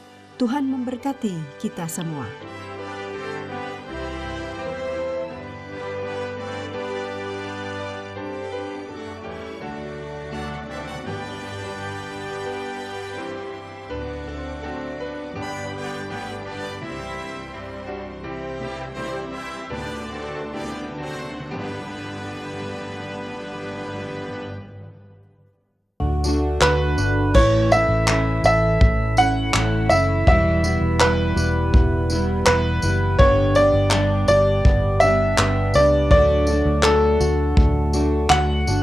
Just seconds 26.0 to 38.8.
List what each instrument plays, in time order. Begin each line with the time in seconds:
Already playing: fingered electric bass D2, steel-string acoustic guitar A3 D4 F#4, nylon-string guitar A3 F#4, upright piano A4
26.24 steel-string acoustic guitar A3 D4 F#4, tambourine
26.60 fingered electric bass D2, steel-string acoustic guitar D3 A3 D4, nylon-string guitar F#4, upright piano B4, clap
26.65 steel-string acoustic guitar F#4
26.97 fingered electric bass G1, nylon-string guitar D4, tambourine
27.34 fingered electric bass A1, steel-string acoustic guitar A2 E3 A3 C#4 E4, upright piano C#5, kick, crash
27.71 nylon-string guitar A3, steel-string acoustic guitar C#4 E4, upright piano E5, tambourine
27.75 steel-string acoustic guitar A3
27.89 fingered electric bass A1
28.07 steel-string acoustic guitar E3 A3 C#4 E4, clap
28.44 fingered electric bass A1, nylon-string guitar A4, upright piano E5, tambourine
28.81 fingered electric bass A1, nylon-string guitar A3, kick
29.17 steel-string acoustic guitar A3 C#4 E4, upright piano F#5, tambourine
29.54 fingered electric bass A1, steel-string acoustic guitar E3 A3 C#4 E4, clap
29.90 fingered electric bass F#1, steel-string acoustic guitar A3 C#4 E4, upright piano E5, tambourine
30.27 fingered electric bass E1, steel-string acoustic guitar E2 B2 E3 G3 B3 E4, upright piano E5, kick
30.64 steel-string acoustic guitar E3 G3 B3 E4, tambourine
30.81 fingered electric bass E1
31.00 steel-string acoustic guitar E3 G3 B3 E4, upright piano B4, clap
31.36 fingered electric bass E1, nylon-string guitar G4, tambourine
31.73 fingered electric bass E1, nylon-string guitar B3, kick
32.10 steel-string acoustic guitar G3 B3 E4, tambourine
32.14 steel-string acoustic guitar E3
32.46 fingered electric bass E1, steel-string acoustic guitar E3 G3 B3, upright piano B4, clap
32.50 steel-string acoustic guitar E4
32.82 fingered electric bass F#1, steel-string acoustic guitar G3 B3 E4, tambourine
32.87 steel-string acoustic guitar E3
33.19 fingered electric bass G1, steel-string acoustic guitar G2 D3 G3 B3 D4 G4, upright piano C#5, kick
33.55 steel-string acoustic guitar B3 D4 G4, upright piano D5, tambourine
33.59 steel-string acoustic guitar G3
33.73 fingered electric bass G1
33.91 steel-string acoustic guitar G3 B3 D4, clap
33.95 steel-string acoustic guitar G4
34.28 fingered electric bass G1, nylon-string guitar G4, upright piano D5, tambourine
34.65 fingered electric bass G1, nylon-string guitar B3, kick
35.00 steel-string acoustic guitar B3 D4 G4, upright piano E5, tambourine
35.04 steel-string acoustic guitar G3
35.38 fingered electric bass G1, steel-string acoustic guitar G3 B3 D4 G4, clap
35.74 fingered electric bass C#2, steel-string acoustic guitar B3 D4 G4, upright piano D5, tambourine
35.78 steel-string acoustic guitar G3
36.11 fingered electric bass D2, steel-string acoustic guitar D3 A3 D4 F#4, nylon-string guitar F#3, upright piano D5, kick
36.47 steel-string acoustic guitar A3 D4 F#4, tambourine
36.65 fingered electric bass D2
36.83 steel-string acoustic guitar D3 A3 D4, upright piano A4, clap
36.87 steel-string acoustic guitar F#4
37.20 fingered electric bass D2, nylon-string guitar F#4, tambourine
37.57 fingered electric bass D2, nylon-string guitar A3, kick
37.93 steel-string acoustic guitar A3 D4 F#4, tambourine
38.30 fingered electric bass D2, steel-string acoustic guitar D3 A3 D4 F#4, upright piano F#5, clap
38.67 fingered electric bass G1, steel-string acoustic guitar A3 D4 F#4, tambourine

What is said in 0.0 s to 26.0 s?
Tuhan memberkati kita semua.